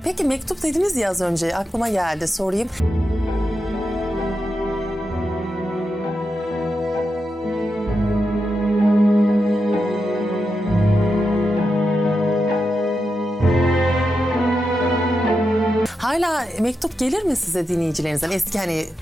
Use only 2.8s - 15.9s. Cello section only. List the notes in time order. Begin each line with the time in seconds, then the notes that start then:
Already playing: A3
4.19 G3
5.12 F#3
6.03 E3
7.42 A3
7.89 G#3
9.73 F#3
10.65 F3
11.58 D#3
13.42 C4
14.34 B3
15.27 A3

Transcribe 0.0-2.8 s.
Peki mektup dediniz ya az önce aklıma geldi sorayım.